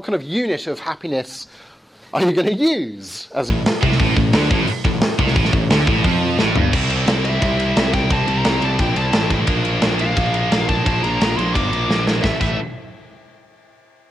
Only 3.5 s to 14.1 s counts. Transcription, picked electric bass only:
3.50 A1
3.83 C2
4.00 A1
4.17 A1
4.34 D2
4.51 A1
4.68 muted picked electric bass stroke
4.85 A1
5.19 C2
5.36 A1
5.53 A1
5.70 D2
5.87 A1
6.04 F2
6.39 A1
6.56 G1
6.73 C2
7.07 C2
7.42 C2
7.77 C2
8.11 C2
8.28 C2
8.45 C2
8.62 C2
8.79 A#1
8.96 C2
9.13 A1
9.48 A#1
9.82 A#1
10.17 A#1
10.52 A#1
10.86 A#1
11.03 A#1
11.20 A#1
11.37 A#1
11.56 G1
11.72 A#1
11.89 A#1
12.24 A1
12.41 A1

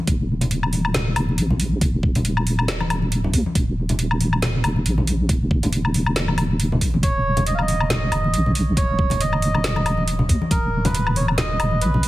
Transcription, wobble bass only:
0.07 D#1
0.94 D#1
1.16 D#1
1.38 A#1
1.81 D#1
2.68 D#1
3.34 D#2
3.55 D#1
4.42 D#1
4.64 D#1
4.86 A#1
5.29 D#1
6.16 D#1
6.81 A#1
6.94 F#1
7.03 D#1
7.90 D#1
8.12 D#1
8.33 A#1
8.77 D#1
9.64 D#1
10.29 D#2
10.51 D#1
11.38 D#1
11.60 D#1
11.81 A#1

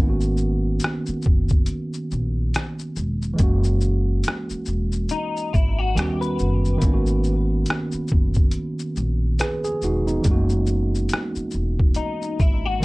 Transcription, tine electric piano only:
Already playing: D#3 A#3
0.00 B3 C#4 E4
0.10 F#4
3.34 E3 G#3
3.38 A#3 C#4
3.43 F#4
5.95 D#3 G3 B3 C#4
6.00 F#4
6.78 D#3 A#3
6.82 B3 C#4
6.88 E4
6.94 F#4
9.40 G#4 B4
9.64 G#4
9.84 D#4 F#4
10.07 B3 D#4
10.22 E3 G#3
10.27 A3 C#4
10.31 A#3 F#4
12.80 D#3 G3

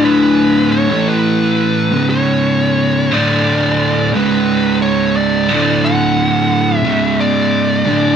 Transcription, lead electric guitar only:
0.05 B4
0.72 C#5
1.09 B4
2.10 C#5
3.14 D5
4.16 B4
4.82 C#5
5.16 D5
5.84 F#5
6.77 E5
7.21 D5

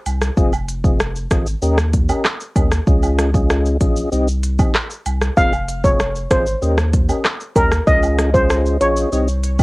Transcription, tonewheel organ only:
0.37 C4 F4 G#4 D#5
0.84 C4 F4 G#4 D#5
1.31 C4 F4 G#4 D#5
1.62 C#4 G4 A#4 D#5
2.09 C#4 G4 A#4 D#5
2.56 C#4 G4 A#4 D#5
2.87 C#4 F4 G#4 D#5
3.34 C#4 F4 G#4 D#5
3.81 C#4 F4 G#4 D#5
4.12 C4 D#4 G4 D#5
4.59 C4 D#4 G4 D#5
5.37 C4 F4 G#4 D#5
5.84 C4 F4 G#4 D#5
6.31 C4 F4 G#4 D#5
6.62 C#4 G4 A#4 D#5
7.09 C#4 G4 A#4 D#5
7.56 C#4 G4 A#4 D#5
7.87 C#4 F4 G#4 D#5
8.34 C#4 F4 G#4 D#5
8.81 C#4 F4 G#4 D#5
9.12 C4 D#4 G4 D#5
9.59 C4 D#4 G4 D#5

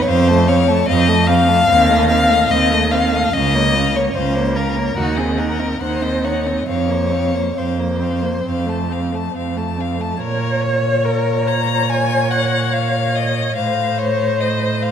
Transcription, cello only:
0.07 F2
0.88 F2
1.68 D#2
2.50 D#2
3.33 C#2
4.15 C#2
4.96 D#2
5.81 D#2
6.68 F2
7.56 F2
8.46 F2
9.34 F2
10.20 A#2
13.57 A2

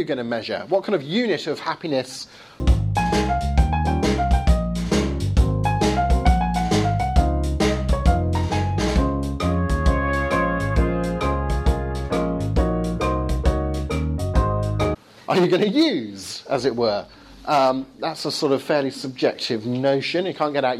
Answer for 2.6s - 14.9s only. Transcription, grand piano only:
2.97 G#5
3.29 F5
3.58 G5
3.73 G#5
3.84 F3 G3 C#4 G5
4.18 F5
4.33 G5
4.49 D#5
4.92 F3 G3 C#4
5.38 F#3 A#3 C4
5.65 G#5
5.97 F5
6.10 F#3 A#3 C4
6.25 F#5
6.41 G#5
6.56 F#5
6.84 F5
7.00 F#5
7.16 F3 C4 D#4 F5
7.61 D#5
7.93 C#5
8.06 F3 B3 D#4 F5
8.35 A#5
8.52 G#5
8.96 C#3 G#3 C#4 F4 C5
9.41 G#3 C#4 F4 D#5
9.85 G#3 C#4 F4 C5
10.30 G#3 C#4 F4 C5
10.76 A#2 G#3 C#4 F4 A#4
11.21 G#3 C#4 F4 C5
11.65 G#3 C#4 F4 A#4
12.10 G#3 C#4 F4 A#4
12.57 A#2 A#3 D#4 F#4 C#5
13.00 A#3 D#4 F#4 C5
13.44 A#3 D#4 F#4 C#5
13.89 C#4 A#4
14.18 F#4 D#5
14.34 G#2 G#3 D#4 F#4 C5
14.79 G#3 D#4 F#4 G#4

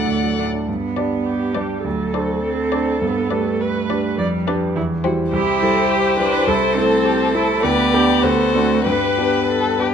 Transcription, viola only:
Already playing: A4
1.26 G4
1.85 A4
3.61 B4
4.18 D5
4.47 D4
4.76 E4
5.04 F#4
5.32 G4
5.62 A4
5.90 G4
6.18 B4
6.48 A4
7.05 G4
7.34 A4
7.64 B4
7.94 G4
8.24 A4
8.86 B4

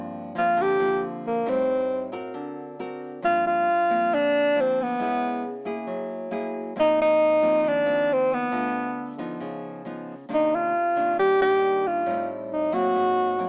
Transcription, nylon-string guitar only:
Already playing: G2 F3 A#3 C4
0.35 F3 A#3 C4
0.57 D3
0.79 F3 A#3 C4
1.46 A2 G3 C4 D#4
2.12 C4 F#4 A#4
2.34 D3
2.79 C4 F#4 A#4
3.22 G2 F3 A#3 C4
3.90 F3 A#3 C4
4.12 D3
4.55 F3 A#3 C4
4.99 C#3 G#3 B3 E4
5.65 A#3 E4 G#4
5.87 F#3
6.31 A#3 E4 G#4
6.76 G#2 F3 A#3 C4
7.42 F3 A#3 C4
7.64 D#3
7.85 F3 A#3 C4
8.52 D3 A3 F4
9.19 F3 B3 D#4
9.41 C#3
9.85 F3 B3 D#4
10.29 C3 D#3 A#3 D4
10.96 D#3 A#3 D4
11.19 G2
11.41 D#3 A#3 D4
12.06 A2 G3 C4 D#4
12.72 F#3 A#3 C4
12.96 G#2
13.39 F#3 A#3 C4

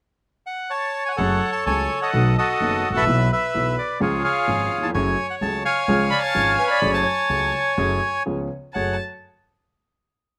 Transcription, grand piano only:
1.18 F#2 F#3 A3 C#4 G#4
1.67 C#2 C#3 F#3 A3 C#4 G#4
2.13 B1 B2 D#3 A3 B3 F#4
2.61 F#1 F#2 D#3 A3 B3 F#4
2.90 G#1
2.95 A1
3.00 A#1
3.06 B1 B2 E3 F#3 B3 F#4
3.54 B1 B2 E3 F#3 B3 F#4
4.00 C#2 C#3 F3 G#3 C#4 G#4
4.48 G#1 G#2 F3 G#3 C#4 G#4
4.78 D#2
4.84 E2
4.90 F2
4.95 F#2 F#3 A3 C#4 G#4
5.41 C#2 C#3 F#3 A3 C#4 G#4
5.88 C#2 C#3 F3 G#3 C#4 G#4
6.35 G#1 G#2 F3 G#3 C#4 G#4
6.81 F#2 F#3 A3 C#4 G#4
7.29 C#2 C#3 F#3 A3 C#4 G#4
7.78 F#2 F#3 A3 C#4 G#4
8.26 C#2 C#3 F3 B3 C#4 G#4
8.75 F#2 A3 F#4 G#4

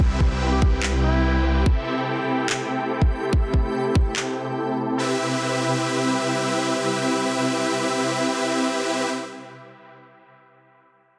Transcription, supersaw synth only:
0.00 C4 E4 G4 B4 E5
0.31 C4 E4 G4 B4 G5
1.66 C4 E4 G4 A4 E5
1.97 C4 E4 G4 A4 G5
3.33 C4 E4 G4 A4 E5
3.64 C4 E4 G4 A4 G5
4.58 C4 E4 G4 A4 G5
4.68 C4 E4 G4 A4 A5
5.00 C4 E4 G4 B4 E5

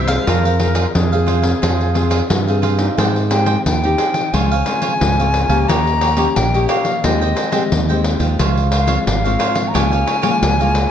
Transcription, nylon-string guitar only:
Already playing: G2
0.08 C4 F4 G#4
0.27 F3
0.60 C4 F4 G#4
0.95 C3
1.13 C4 F4 G#4
1.43 C4 F4 G#4
1.63 F3
1.96 C4 F4 G#4
2.31 C3
2.49 C4 F4 G#4
2.79 C4 D#4 G4
2.98 G#3
3.31 C4 D#4 G4
3.66 D#3
3.84 C4 D#4 G4
4.34 C#3 G#3 C4 F4
4.66 G#3 C4 F4
5.02 G#2
5.19 G#3 C4 F4
5.49 A#3 C#4 G4
5.69 D#3
6.17 A#3 C#4 G4
6.37 A#2
6.54 A#3 C#4 G4
7.04 D#3 G#3 C4 G4
7.52 G#3 C4 G4
7.72 D#3
7.90 G#3 C4 G4
8.20 G#3 F4
8.40 C#3
8.88 G#3 C4 F4
9.08 G#2
9.26 G#3 C4 F4
9.75 C#3 G#3 A#3 F4
10.23 G#3 A#3 F4
10.43 C#3
10.61 G#3 A#3 F4

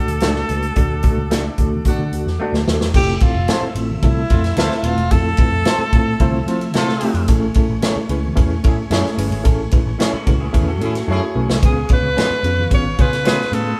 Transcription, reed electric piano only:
Already playing: A3 D4 F#4 A4
0.22 A3 D4 F#4 A4
0.49 A3 D4 F#4 B4
0.76 A3 D4 F#4 A4
1.03 A3 D4 F#4 A4
1.31 A3 D4 F#4 A4
1.59 A3 D4 F#4 A4
1.85 A3 D4 F#4 A4
2.13 A3 D4 F#4 A4
2.41 A3 D4 F#4 A4
2.68 A3 D4 F#4 A4
2.95 A3 C4 E4 F4 A4
3.22 A3 C4 E4 F4 A4
3.50 A3 C4 E4 F4 A4
3.76 A3 C4 E4 F4 A4
4.03 A3 C4 E4 F4 A4
4.31 A3 C4 E4 F4 A4
4.58 A3 C4 E4 F4 B4
4.85 A3 C4 E4 F4 B4
5.11 A3 C4 E4 F4 A4
5.39 A3 C4 E4 F4 B4
5.67 A3 C4 E4 F4 A4
5.93 A3 C4 E4 F4 A4
6.20 A3 C4 E4 F4 C5
6.47 A3 C4 E4 F4 C5
6.75 A3 C4 E4 F4 A4
7.02 A3 C4 E4 F4 G4
7.28 A3 C#4 E4 G#4 A4
7.55 A3 C#4 E4 G#4 A4
7.82 A3 C#4 E4 G#4 A4
8.09 A3 C#4 E4 G#4 B4
8.36 A3 C#4 E4 G#4 B4
8.63 A3 C#4 E4 G#4 A4
8.90 A3 C#4 E4 G#4 A4
9.17 A3 C#4 E4 G#4 B4
9.44 A3 C#4 E4 G#4 A4
9.71 A3 C#4 E4 G#4 B4
9.98 A3 C#4 E4 G#4 A4
10.26 A3 C#4 E4 G#4 B4
10.53 A3 C#4 E4 G#4 B4
10.80 A3 C#4 E4 G#4 A4
11.07 A3 C#4 E4 G#4 A4
11.35 A3 C#4 E4 G#4 B4
11.63 B3 C#4 F4 G#4 B4
11.90 B3 C#4 F4 G#4 C#5
12.16 B3 C#4 F4 G#4 B4
12.43 B3 C#4 F4 G#4 B4
12.70 B3 C#4 F4 G#4 B4
12.98 B3 C#4 F4 G#4 B4
13.25 B3 C#4 F4 G#4
13.52 B3 C#4 F4 G#4 B4

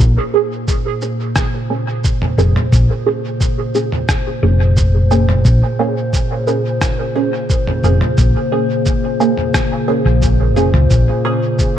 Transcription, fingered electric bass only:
0.00 A#1
2.38 F1
2.72 A#1
4.43 F1
5.45 A#1
7.83 F1
8.18 A#1
10.05 A#1
10.56 F1
10.74 C#2
10.91 A#1

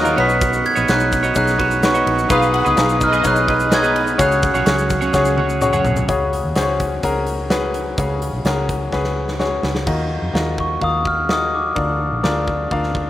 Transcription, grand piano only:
Already playing: D#3 F#3 D#4 F4 F#4 A#4 C#5
0.18 B2 C#4 D#4 F#4 B4
0.89 C#4 D#4 F#4 C#5
1.36 C#4 D#4 F#4 G#4
1.83 C#4 D#4 F#4 B4
2.30 B2 B3 D#4 G#4 B4
2.77 B3 D#4 G#4 A#5
3.24 B3 D#4 G#4 C#5
3.71 B3 D#4 G#4 C#5
4.18 C#3 C#4 F#4 G#4 C#5
4.66 C#4 F#4 G#4 C#5
5.13 C#4 F#4 G#4 C#5
5.61 C#4 F#4 G#4 C#5
6.08 C#3 C#4 F#4 G#4 C#5
6.56 C#4 F#4 G#4 C5
6.62 C#5
7.04 C#4 F#4 G#4 A#4
7.50 C#4 F#4 G#4 B4
7.98 C#3 C#4 F#4 G#4 C#5
8.45 C#4 F#4 G#4 A#4
8.92 C#4 F#4 G#4 B4
9.39 C#4 F#4 G#4 C#5
9.86 D#3 F4 F#4 A#4 D#5
10.33 F4 F#4 A#4 D#5
10.81 F4 F#4 A#4 F5
11.29 F4 F#4 A#4 D#5
11.75 D3 D4 F4 A#4 D5
12.23 D4 F4 A#4 D5
12.72 D4 F4 A#4 F5

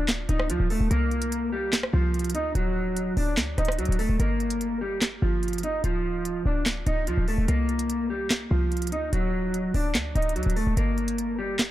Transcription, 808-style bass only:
Already playing: D1
0.29 D1
0.50 D2
0.60 D1
0.80 D1
0.91 C2
1.94 C2
2.35 D2
2.55 D1
3.17 D1
3.37 D2
3.58 D1
3.79 D2
3.89 D1
4.09 D1
4.20 G1
5.22 G1
5.84 D1
6.46 D1
6.87 D1
7.07 D2
7.18 D1
7.38 D1
7.48 C2
8.51 C2
8.92 D2
9.13 D1
9.74 D1
9.95 D2
10.15 D1
10.36 D2
10.46 D1
10.67 D1
10.77 G1

